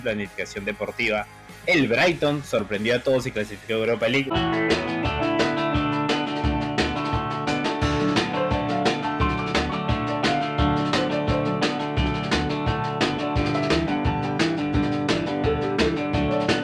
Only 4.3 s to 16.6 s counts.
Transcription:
4.34 E2 A2 E3 A3 C#4 E4 F#4 C#5 E5 A5, kick, snare
4.39 A4
4.51 A3 C#4 E4 A4 C#5 E5 B5, snare
4.68 E2 A2 E3 F#3 A3 B3 C#4 E4 A4 C#5 E5 F#5, snare, hi-hat pedal
4.86 A2 E3 A3 C#4 E4 A4 C#5 E5 A5, muted upright bass stroke, snare
5.03 D2 D3 A3 D4 F#4 A4 D5 F#5 A5, kick, snare
5.20 E4 F#4 A4 D5 F#5 A5, snare
5.38 A2 D3 A3 B3 D4 F#4 D5 C6, snare, hi-hat pedal
5.56 D3 A3 D4 F#4 A4 D5 F#5 B5, muted upright bass stroke, snare
5.73 B2 D3 A3 D4 F#4 A4 D5 F#5 A5, kick, snare
5.91 D4 F#4 A4 D5 F#5 B5, snare
6.09 A2 D3 A3 B3 D4 F#4 A4 D5 F#5 A5, snare, hi-hat pedal
6.25 F#2 D3 A3 D4 F#4 A4 D5 F#5 A5, snare
6.35 snare
6.43 C2 D3 A3 D4 F#4 A4 D5 F#5 A5, kick, snare
6.60 D4 F#4 A4 D5 F#5 A5, snare
6.78 D2 D3 A3 B3 D4 F#4 A4 D5 F#5 A5, snare, hi-hat pedal
6.95 D3 A3 F#4 A4 D5 F#5 B5, snare
6.99 D4
7.04 snare
7.12 A2 D3 A3 D4 F#4 A4 D5 F#5 C6, kick, snare
7.30 D4 F#4 A4 D5 F#5 A5, snare
7.47 B2 D3 A3 B3 D4 F#4 A4 D5 F#5 A5, snare, hi-hat pedal
7.64 D3 A3 D4 F#4 A4 D5 F#5 A5, muted upright bass stroke, snare
7.81 D2 D3 A3 D4 F#4 A4, kick, snare, crash
7.90 snare
7.99 F#3 A3 D4 F#4 A4, muted upright bass stroke, snare
8.07 snare
8.16 A2 D3 A3 B3 D4 F#4 A4, snare, hi-hat pedal
8.32 D3 A3 F#4 A4 B4, muted upright bass stroke, snare
8.36 D4 C5
8.50 B2 D3 A3 D4 F#4 A4 D5, kick, snare
8.67 F#3 A3 D4 F#4 A4 F5, muted upright bass stroke, snare
8.84 A2 D3 A3 B3 D4 F#4 A4, snare, hi-hat pedal
9.02 F#2 D3 A3 D4 F#4 A4 A5, snare
9.18 C2 D3 F#3 A3 D4 F#4 A4 C6, kick, snare
9.29 snare
9.35 D4 F#4 A4 D6, snare
9.46 snare
9.53 D2 D3 A3 B3 D4 F#4 A4, snare, hi-hat pedal
9.69 D3 F#3 A3 D4 F#4 A4 C#6, snare
9.74 D4 D6
9.88 A2 D3 A3 D4 F#4 A4, kick, snare
10.06 D4 F#4 A4 D5, snare
10.22 B2 D3 A3 B3 D4 F#4 A4 E5, snare, hi-hat pedal
10.27 F5
10.40 D3 A3 D4 F#4 A4, muted upright bass stroke, snare
10.58 D2 D3 F#3 A3 D4 F#4 A4, kick, snare
10.74 D4 F#4 A4 D5, snare
10.85 snare
10.92 A2 D3 A3 B3 D4 F#4 A4 C5, snare, hi-hat pedal
11.09 D3 A3 D4 F#4 A4 D5, muted upright bass stroke, snare
11.27 B2 D3 A3 D4 F#4 A4 C5, kick, snare
11.45 F#3 A3 D4 F#4 A4 D5, muted upright bass stroke, snare
11.61 A2 D3 A3 B3 D4 F#4 A4, snare, hi-hat pedal
11.79 F#2 D3 A3 F#4 A4, snare
11.84 D4
11.96 C2 D3 F#3 A3 D4 F#4 A4, kick, snare
12.05 snare
12.14 F#4 A4, snare
12.18 D4
12.23 snare
12.31 D2 D3 A3 B3 D4 F#4 A4, snare, hi-hat pedal
12.49 D3 A3 F#4 A4, snare
12.53 D4
12.66 A2 D3 A3 D4 F#4, kick, snare
12.71 A4
12.83 D4 F#4 A4, snare
13.01 F#1 D3 A3 B3 D4 F#4 A4, snare, hi-hat pedal
13.18 D3 A3 D4 F#4 A4 D5, muted upright bass stroke, snare
13.35 G1 G2 D3 G3 D4 G4 B4, kick, snare
13.45 snare
13.52 D4 G4 B4 E5, muted upright bass stroke, snare
13.62 snare
13.70 D2 G2 E3 G3 D4 G4 B4, snare, hi-hat pedal
13.85 G2 D3 G3 B3 D4 G4 B4, snare
13.90 F#5
14.04 E2 G2 D3 G3 D4 G4 B4 A5, kick, snare
14.21 D4 G4 B4 G5, snare
14.39 D2 G2 E3 G3 D4 G4 B4, snare, hi-hat pedal
14.55 B1 G2 D3 D4 G4 B4, snare
14.73 E1 G2 D3 G3 B3 D4 G4 B4, kick, snare
14.82 snare
14.91 D4 G4 B4, snare
15.08 G1 G2 E3 G3 D4 G4 B4 D5, snare, hi-hat pedal
15.25 G2 D3 G3 B3 D4 G4 B4, snare
15.43 D2 G2 D3 G3 D4 G4 A4 B4, kick, snare
15.60 D4 G4 B4, snare
15.78 C#2 G2 E3 G3 D4 G4 A4 B4, snare, hi-hat pedal
15.96 G2 D3 G4 B4 D5, snare
16.13 D2 D3 F#3 A3 D4 F#4 A4, kick, snare
16.28 F#4 A4 C#5, snare
16.32 D4 D5
16.40 snare
16.47 A2 D3 A3 B3 D4 F#4 A4, snare, hi-hat pedal

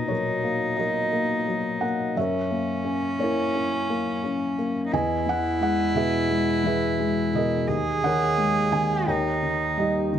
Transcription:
Already playing: A#2 B2 D#4 F#4 B4
0.08 F#3 F#4 A#4 C#5
0.44 A#3
0.77 F#3 F#4 A#4 D#5
1.12 A#3
1.47 F#3
1.81 A#3 F#5
2.16 F#2 C#4 A#4 E5
2.20 C#5
2.51 A#3
2.85 C#4
3.19 A#3 E4 C#5
3.23 A#4
3.55 C#4
3.90 A#3
4.24 C#4
4.59 A#3
4.86 D#4
4.92 E2 E4 B4 D#5 G#5
5.26 E3 F#5
5.61 G#3 F#5
5.95 B2 G#4 B4 E5
6.30 G#3
6.63 E3 B4 E5
6.67 G#4
6.99 G#3
7.34 B2 G#4 A#4 D#5
7.68 D#2 G#4
8.03 D#3 A#4 C#5 F#5
8.37 G#3
8.72 D#3 G#5
9.07 D#2 D#4 A#4 C#5 G5
9.43 D#3
9.77 G3 D#4 G4 D#5
10.13 D#3

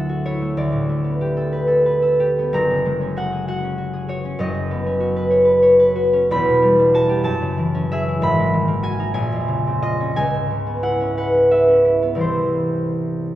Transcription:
Already playing: D2 A2 F#3 A3 D4 E4 A4 D5 F#5 A5
0.09 F#4
0.26 E4 C#5
0.42 A3
0.57 D2 D5
0.72 A2
0.89 A3
1.04 B3
1.21 G4
1.37 A4
1.53 B4
1.68 A4
1.86 B4
2.02 A4
2.20 G4
2.39 B3
2.53 F#1 F#2 A#5
2.71 C#3
2.86 G#3
3.01 C#4
3.16 F#4 F#5
3.32 G#4
3.48 F#4 F#5
3.63 C#4
3.78 F#4
3.93 G#4
4.08 F#4 C#5
4.25 C#4
4.39 F#1 F#2 D#5
4.55 C#3
4.71 B3
4.86 C#4
5.00 F#4
5.16 B4
5.30 C#5
5.45 B4
5.62 C#5
5.80 B4
5.96 F#4
6.13 C#4
6.31 E1 E2 B5
6.49 B2
6.62 G3
6.79 D4
6.94 F#4 A5
7.09 G4
7.24 F#2 A5
7.42 C#3
7.58 E3
7.75 C#4
7.92 G#4 E5
8.08 E4
8.22 G#1 G#2 B5
8.39 G#3
8.54 D#3
8.68 A#3
8.83 F#4 G#5
9.00 D#4
9.14 A#1 G#5
9.32 F2
9.48 C#3
9.67 C4
9.82 F4 D#5
10.00 C#4
10.16 C#2 G#5
10.34 G#2
10.51 C#3
10.66 B3
10.83 E4 F#5
11.00 C#4
11.17 B4 F#5
11.34 C#4
11.51 B4 E5
11.68 C#4
11.85 E4
12.02 B3
12.15 C2 E3 B3 E4
12.21 C5

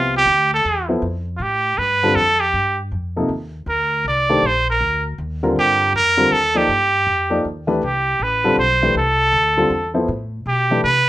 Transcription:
Already playing: C2 C3 F3 B3 E4 F4 G4
0.17 G4
0.26 D2
0.54 A4
0.65 E2
0.89 F3 B3 E4 A4 C5
1.02 F2
1.37 A2 F4
1.42 G4
1.78 G2 B4
2.03 D3 G3 C4 F4 A4
2.15 F2 A4
2.40 G4
2.54 G2
2.92 F2
3.16 C3 F3 A#3 D#4 A4
3.29 D#2
3.66 D2 A#4
4.04 C2 D5
4.30 D#3 A3 D4 G4 C5
4.43 A#1 C5
4.70 A#4
4.81 D2
5.18 D#2
5.43 D3 G3 C4 F4 A#4
5.56 G2 G4
5.93 F2 A#4
6.17 D3 G3 C4 F4 A#4
6.31 D#2 A4
6.54 F3 A#3 D#4 G4 A4 D5
6.68 G2
7.07 F2
7.30 F3 A#3 D#4 A4 D5
7.45 D#2
7.67 E3 A3 D4 G4 B4
7.82 C2 G4
8.19 A1 B4
8.44 D3 G3 C4 F4 A4
8.58 B1 C5
8.83 E3 A3 D4 G4 B4
8.95 C2 A4
9.32 D2
9.57 D3 G3 C4 F4 A4
9.70 E2
9.94 F3 B3 E4 A4 C5
10.08 A2
10.46 B2 G4
10.71 E3 A3 D4 G4 B4
10.84 C3 B4

